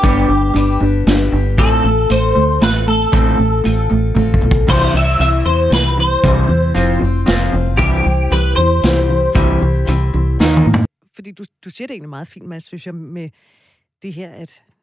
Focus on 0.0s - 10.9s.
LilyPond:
<<
  \new Staff \with { instrumentName = "Clean electric guitar" } { \time 3/4 \key c \lydian \tempo 4 = 116 g'4. r4. | a'4 c''4 b'8 a'8~ | a'4. r4. | c''8 e''8 e''8 c''8 b'8 c''8~ |
c''2~ c''8 r8 | g'4 b'8 c''4.~ | c''2 r4 | }
  \new Staff \with { instrumentName = "Steel-string acoustic guitar" } { \time 3/4 \key c \lydian <g, d g b d' g'>4 <g b d' g'>8 <g b d' g'>8 <g b d' g'>8 <g b d' g'>8 | <a c' f' a'>4 <a c' f' a'>4 <a c' f' a'>8 <c' f' a'>8 | <a c' f' a'>4 <a c' f' a'>4 <a c' f' a'>4 | <c g c' e' c''>4 <g c' e' c''>4 <g c' e' c''>4 |
<c g c' e' c''>4 <f c' f' c''>8 <c' f' c''>8 <f c' f' c''>4 | <c c' e' g' c''>4 <c' e' g' c''>8 <e' g' c''>8 <c' e' g' c''>4 | <c c' e' g' c''>4 <c' e' g' c''>4 <ees bes ees' bes'>8 <bes ees' bes'>8 | }
  \new Staff \with { instrumentName = "Clean electric guitar" } { \clef bass \time 3/4 \key c \lydian <g b d'>8 <g d'>8 <g d'>8 <g d'>8 <g d'>8 <g d'>8 | <a, a c'>8 <a, a>8 <a, a>8 <a, a>8 <a, a>8 <a, a>8 | <a, a c'>8 <a, a>8 <a, a>8 <a, a>8 <a, a>8 <a, a>8 | <c e g>8 <c e>8 <c e>8 <c e>8 <c e>8 <c e>8 |
<c e g>8 <c e>8 <f c' f'>8 <f c'>8 <f c' f'>8 <f c'>8 | <c e g>8 <c e>8 <c e>8 <c e>8 <c e>8 <c e>8 | <c e g>8 <c e>8 <c e>8 <c e>8 <ees bes ees'>8 <ees bes>8 | }
  \new Staff \with { instrumentName = "Fingered electric bass" } { \clef bass \time 3/4 \key c \lydian g,,8 g,,8 g,,8 g,,8 g,,8 g,,8 | a,,8 a,,8 a,,8 d,8 a,,4 | a,,8 a,,8 a,,8 a,,8 a,,8 b,,8 | c,8 c,8 c,8 e,8 c,4 |
c,8 e,8 f,,8 f,,8 f,,8 f,,8 | c,8 c,8 c,8 e,8 c,4 | c,8 c,8 c,8 c,8 ees,8 a,8 | }
  \new DrumStaff \with { instrumentName = "Drums" } \drummode { \time 3/4 <hh bd>4 hh4 <hh sn>4 | <hh bd>4 hh4 <hh sn>4 | <hh bd>4 hh4 \tuplet 3/2 { bd8 bd8 bd8 } | <cymc hh bd>4 hh4 <hh sn>4 |
<hh bd>4 hh4 <hh sn>4 | <hh bd>4 hh4 <hh sn>4 | <hh bd>4 hh4 \tuplet 3/2 { sn8 toml8 tomfh8 } | }
>>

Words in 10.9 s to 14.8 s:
Fordi du, du siger det egentlig meget fint, Mads, synes jeg, med det her, at